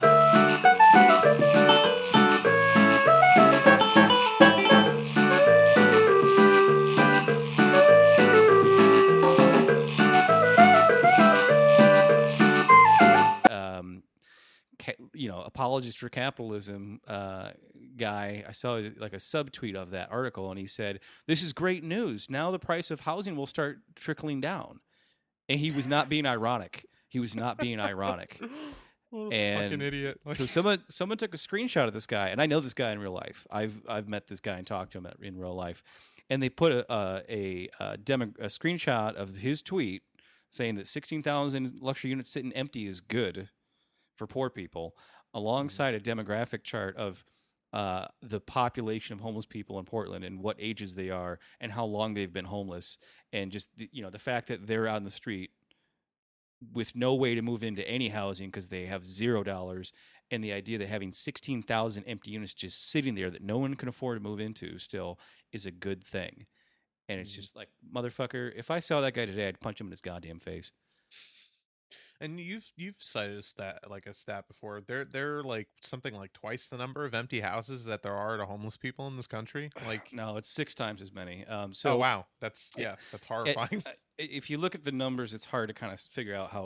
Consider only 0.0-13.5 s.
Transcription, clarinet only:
0.03 0.45 E5 medium
0.65 0.72 F#5 loud
0.80 0.94 A5 loud
0.95 1.11 F#5 loud
1.10 1.25 E5 medium
1.25 1.32 D5 medium
1.41 1.97 D5 medium
2.46 3.09 C#5 loud
3.08 3.21 E5 loud
3.22 3.40 F#5 loud
3.38 3.52 E5 loud
3.52 3.66 C#5 medium
3.67 3.74 C#5 loud
3.96 4.03 C#5 medium
4.41 4.48 C#5 loud
4.69 4.77 C#5 medium
5.31 5.75 D5 loud
5.76 5.94 B4 medium
5.93 6.09 A4 medium
6.07 6.22 G4 medium
6.22 7.10 G4 loud
7.73 8.20 D5 loud
8.19 8.34 B4 medium
8.33 8.50 A4 loud
8.49 8.63 G4 loud
8.63 9.51 G4 loud
10.14 10.28 F#5 medium
10.28 10.44 E5 medium
10.43 10.57 B4 medium
10.58 10.76 F#5 loud
10.74 10.91 E5 medium
10.89 11.03 B4 medium
11.04 11.21 F#5 loud
11.20 11.34 E5 medium
11.33 11.51 B4 medium
11.49 12.37 D5 loud
12.69 12.87 C6 loud
12.85 13.01 A5 medium
12.99 13.16 F5 loud
13.15 13.30 A5 medium

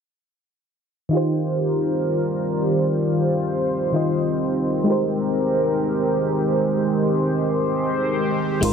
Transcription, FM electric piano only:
1.09 3.88 D#3 medium
1.09 3.89 D#4 medium
1.09 3.90 F4 medium
1.15 3.91 G4 medium
1.15 3.92 C5 medium
3.92 4.87 D#3 medium
3.92 4.85 D#4 soft
3.92 4.88 F4 soft
3.92 4.87 G4 soft
3.92 4.89 D#5 medium
4.84 8.57 G#3 medium
4.84 8.58 D#4 medium
4.84 8.59 G4 medium
4.90 8.60 A#4 medium
4.90 8.61 C5 medium
8.61 8.72 G#3 medium
8.61 8.72 D#4 medium
8.61 8.72 F4 medium
8.61 8.72 A#4 medium
8.61 8.72 C5 medium

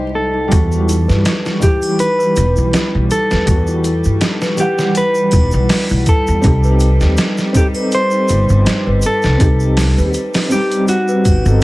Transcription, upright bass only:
0.00 0.48 C2 medium
0.52 1.05 E2 loud
1.09 1.24 G2 medium
2.37 2.54 E1 medium
2.58 2.72 B1 medium
2.95 3.09 B1 medium
3.32 3.46 E2 medium
3.48 4.01 E2 loud
4.05 4.20 G2 medium
5.33 5.50 E1 medium
5.54 5.68 B1 medium
5.91 6.05 B1 medium
6.28 6.42 E2 medium
6.44 6.97 C2 loud
7.01 7.16 D#2 medium
8.30 8.47 G1 medium
8.50 8.64 G1 medium
8.87 9.01 G1 medium
9.24 9.38 C2 medium
9.41 9.94 C2 loud
9.98 10.13 D#2 medium
11.26 11.43 G1 medium
11.46 11.63 G1 loud

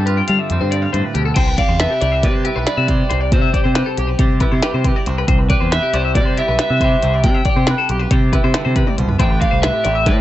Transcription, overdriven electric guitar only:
1.35 1.58 G5 loud
1.58 1.80 F5 medium
1.80 2.25 E5 medium
2.25 2.65 B4 medium
2.67 3.33 D5 medium
3.33 5.03 C5 medium
5.50 5.72 B4 medium
5.72 5.94 E5 medium
5.95 6.16 C5 medium
6.17 6.38 D5 medium
6.38 6.58 E5 medium
6.61 7.24 E5 medium
7.24 8.94 G5 loud
9.21 9.41 G5 loud
9.41 9.62 F5 medium
9.62 10.08 E5 medium
10.06 10.21 B4 medium

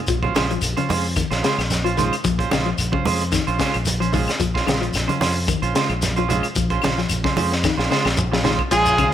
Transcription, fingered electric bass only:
0.09 0.30 A#1 medium
0.36 0.57 A#1 medium
0.62 0.73 A#1 medium
0.90 1.21 F2 medium
1.31 1.41 A#1 medium
1.58 2.09 A#1 medium
2.25 2.46 A#1 loud
2.53 2.73 A#1 medium
2.79 2.90 A#1 medium
3.07 3.38 F2 medium
3.48 3.57 A#1 medium
3.75 4.26 A#1 medium
4.41 4.62 A#1 medium
4.68 4.88 A#1 medium
4.95 5.06 A#1 medium
5.21 5.53 F2 medium
5.62 5.72 A#1 medium
5.89 6.41 A#1 medium
6.57 6.77 A#1 medium
6.84 7.05 A#1 medium
7.11 7.22 A#1 medium
7.37 7.69 F2 medium
7.78 7.88 A#1 medium
8.05 8.56 A#1 medium
8.72 9.13 A#1 loud

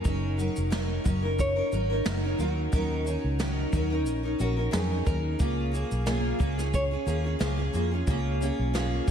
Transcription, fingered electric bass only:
0.05 0.48 F#1 loud
0.57 0.97 F1 medium
1.05 1.60 F#1 medium
1.72 2.00 G#1 medium
2.06 2.33 F#1 medium
2.39 2.66 D#2 medium
2.73 3.15 D#2 medium
3.24 3.64 C#2 medium
3.73 4.07 D#2 medium
4.07 4.34 A#1 medium
4.40 4.67 A#1 medium
4.73 5.01 F2 medium
5.07 5.34 D#2 medium
5.40 5.82 C#2 loud
5.91 6.31 B1 medium
6.40 6.95 C#2 medium
7.06 7.34 D#2 medium
7.40 7.68 C#2 medium
7.74 8.01 F2 medium
8.07 8.50 C#2 medium
8.59 8.99 B1 medium

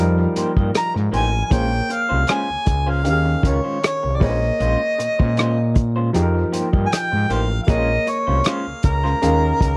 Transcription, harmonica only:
0.77 0.93 A#5 medium
1.15 1.45 G#5 medium
1.45 1.54 G#5 medium
1.53 1.94 G5 loud
1.93 2.33 F5 medium
2.32 2.92 G#5 medium
2.90 3.07 F5 medium
3.09 3.49 F5 medium
3.48 3.84 C#5 medium
3.86 4.18 C#5 medium
4.16 4.25 D5 medium
4.24 5.77 D#5 medium
6.86 6.94 G#5 medium
6.92 7.33 G5 medium
7.31 7.63 F5 medium
7.63 7.72 F5 medium
7.70 8.11 D#5 loud
8.09 8.48 C#5 medium
8.47 8.88 F5 medium
8.86 9.76 A#4 medium

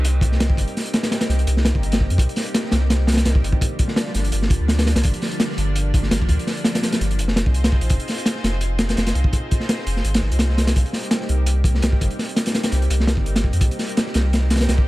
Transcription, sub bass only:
0.00 0.39 C2 medium
0.40 0.56 C2 loud
0.57 0.66 G1 loud
1.29 1.45 C2 medium
1.47 1.73 C2 medium
1.75 2.09 G1 medium
2.10 2.18 F2 loud
2.18 2.27 C2 loud
2.72 3.24 C2 medium
3.26 3.42 C2 loud
3.43 3.52 G1 loud
4.15 4.31 G1 medium
4.33 4.59 G1 medium
4.60 4.94 D2 medium
4.96 5.03 C2 loud
5.05 5.13 G1 loud
5.58 6.10 G1 medium
6.11 6.28 G1 medium
6.29 6.38 D2 loud
7.01 7.20 G1 medium
7.19 7.45 F1 medium
7.46 7.80 C2 medium
7.82 7.89 A#1 loud
7.90 7.99 F1 loud
8.44 8.96 F1 medium
8.97 9.13 F1 loud
9.15 9.24 C2 loud
9.86 10.03 F1 medium
10.04 10.21 G#1 loud
10.22 10.31 G#1 medium
10.32 10.74 C2 medium
10.76 10.84 C2 loud
11.29 11.81 C2 medium
11.83 11.99 C2 loud
12.01 12.10 G1 loud
12.72 12.88 C2 medium
12.90 13.16 C2 medium
13.17 13.51 G1 medium
13.53 13.61 F2 loud
13.61 13.70 C2 loud
14.15 14.67 C2 medium
14.69 14.85 C2 loud

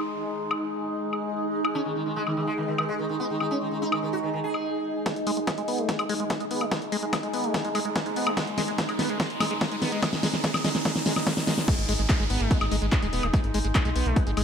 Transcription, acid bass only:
5.06 5.13 G#3 medium
5.27 5.31 G#3 loud
5.37 5.40 G#3 medium
5.47 5.52 G#3 medium
5.58 5.62 G#3 medium
5.68 5.80 B3 medium
5.78 5.90 A3 medium
5.89 5.96 G#3 medium
5.99 6.04 G#3 medium
6.09 6.14 G#3 loud
6.20 6.24 G#3 medium
6.30 6.35 G#3 medium
6.40 6.45 G#3 medium
6.51 6.63 B3 medium
6.61 6.66 A3 medium
6.71 6.78 G#3 medium
6.92 6.97 G#3 loud
7.03 7.05 G#3 medium
7.13 7.17 G#3 medium
7.23 7.28 G#3 medium
7.34 7.45 B3 medium
7.44 7.56 A3 medium
7.54 7.61 G#3 medium
7.65 7.69 G#3 medium
7.75 7.80 G#3 loud
7.85 7.90 G#3 medium
7.96 8.00 G#3 medium
8.06 8.11 G#3 medium
8.16 8.28 B3 medium
8.27 8.31 A3 medium
8.37 8.44 G#3 medium
8.58 8.62 G#3 medium
8.68 8.71 G#3 medium
8.78 8.83 G#3 medium
8.89 8.93 G#3 medium
8.99 9.09 B3 medium
9.09 9.18 G#3 medium
9.20 9.27 G#3 medium
9.40 9.45 G#3 loud
9.51 9.54 G#3 medium
9.61 9.66 G#3 medium
9.71 9.76 G#3 medium
9.82 9.92 B3 medium
9.92 10.01 G#3 medium
10.03 10.09 G#3 medium
10.23 10.28 G#3 loud
10.34 10.36 G#3 medium
10.44 10.51 G#3 medium
10.65 10.69 G#3 loud
10.75 10.78 G#3 medium
10.85 10.92 G#3 medium
11.06 11.13 G#3 medium
11.27 11.34 G#3 medium
11.47 11.54 G#3 medium
11.68 11.75 G#3 medium
11.89 11.93 G#3 loud
11.99 12.02 G#3 medium
12.09 12.14 G#3 medium
12.20 12.24 G#3 medium
12.30 12.42 B3 medium
12.40 12.52 A3 medium
12.51 12.58 G#3 medium
12.61 12.66 G#3 medium
12.71 12.76 G#3 loud
12.82 12.86 G#3 medium
12.92 12.97 G#3 medium
13.03 13.07 G#3 medium
13.13 13.25 B3 medium
13.23 13.28 A3 medium
13.34 13.40 G#3 medium
13.54 13.59 G#3 loud
13.65 13.67 G#3 medium
13.75 13.80 G#3 medium
13.85 13.90 G#3 medium
13.96 14.08 B3 medium
14.06 14.18 A3 medium
14.16 14.23 G#3 medium
14.27 14.31 G#3 medium
14.37 14.42 G#3 loud

